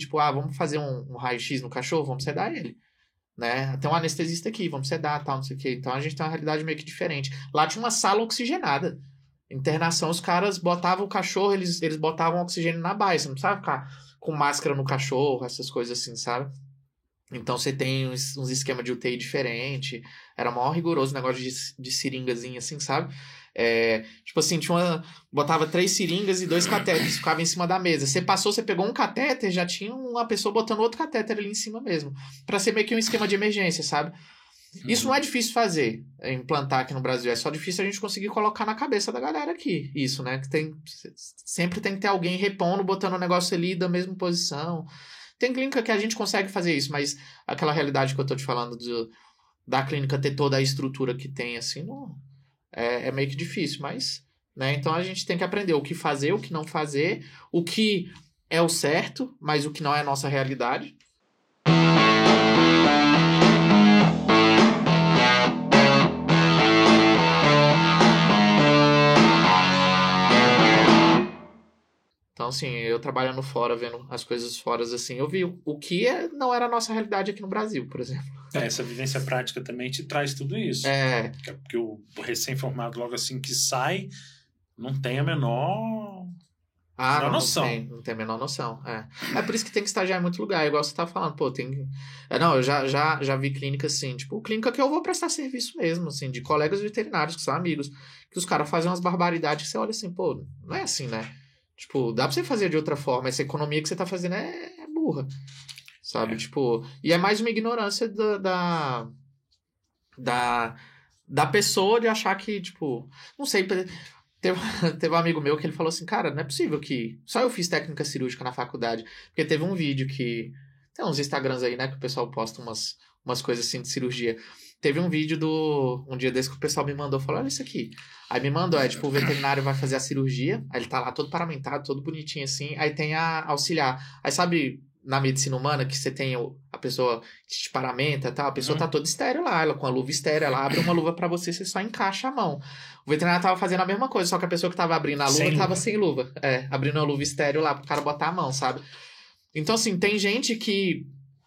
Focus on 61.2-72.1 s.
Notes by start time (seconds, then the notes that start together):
61.67 E1 E2 E3, kick, open hi-hat
61.96 A1 A2 A3, kick
62.26 snare, open hi-hat, tambourine
62.55 E1 E2 E3, kick
62.84 D2 D3 D4, kick, open hi-hat
63.13 E1 E2 E3
63.42 snare, open hi-hat, tambourine
63.70 G#1 G#2 G#3, kick
64.00 E1 E2, kick, open hi-hat
64.28 A1 A2 A3
64.58 E1 E2, snare, open hi-hat, tambourine
64.86 E1 E2 E3, kick
65.15 B1 B2 B3, kick, open hi-hat
65.43 E1 E2
65.72 C#2 C#3 C#4, snare, open hi-hat, tambourine
66.01 E1 E2
66.29 E1 E2 E3, kick, open hi-hat
66.58 A1 A2 A3, kick
66.86 snare, open hi-hat, tambourine
67.14 E1 E2 E3, kick
67.42 D2 D3 D4, kick, open hi-hat
67.71 E1 E2 E3
68.00 snare, open hi-hat, tambourine
68.29 G#1 G#2 G#3, kick
68.58 D2 D3 D4, kick, open hi-hat
69.15 E1 E2 E3, snare, open hi-hat, tambourine
69.44 F#1 F#2 F#3, kick
69.73 open hi-hat
70.29 B1 B2 B3, snare, tambourine
70.45 high tom
70.57 A1 A2 A3, mid tom
70.73 floor tom
70.85 E1 E2 B2 E3, snare, tambourine, crash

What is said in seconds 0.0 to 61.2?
Tipo, ah, vamos fazer um, um raio-x no cachorro, vamos sedar ele. Né? Tem um anestesista aqui, vamos sedar, tal, não sei o quê. Então a gente tem uma realidade meio que diferente. Lá tinha uma sala oxigenada. Internação, os caras botavam o cachorro, eles, eles botavam oxigênio na baia. Você não precisava ficar com máscara no cachorro, essas coisas assim, sabe? Então você tem uns, uns esquemas de UTI diferente. Era maior rigoroso negócio de, de seringazinha, assim, sabe? É, tipo assim, tinha uma, botava três seringas e dois catéteres, ficava em cima da mesa. Você passou, você pegou um catéter, já tinha uma pessoa botando outro catéter ali em cima mesmo. Pra ser meio que um esquema de emergência, sabe? Isso não é difícil fazer, é, implantar aqui no Brasil. É só difícil a gente conseguir colocar na cabeça da galera aqui. Isso, né? Que tem, sempre tem que ter alguém repondo, botando o negócio ali da mesma posição. Tem clínica que a gente consegue fazer isso, mas aquela realidade que eu tô te falando do, da clínica ter toda a estrutura que tem, assim, não, é, é meio que difícil, mas. Né? Então a gente tem que aprender o que fazer, o que não fazer, o que é o certo, mas o que não é a nossa realidade.